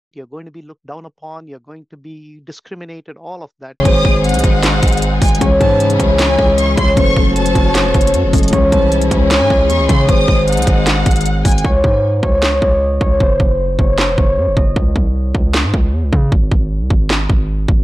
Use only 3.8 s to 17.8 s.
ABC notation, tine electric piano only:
X:1
M:4/4
L:1/8
Q:1/4=154
K:C#m
V:1 name="Tine electric piano"
[D,G,^B,G^B]8 | [E,G,CGc]8 | [F,A,CAc]6- [F,A,CAc] [F,A,CAc] | [E,G,CGc]8 |
[D,G,^B,G^B]8 | z8 | z8 | z8 |
z8 |]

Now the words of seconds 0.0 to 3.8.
You're going to be looked down upon. You're going to be discriminated, all of that.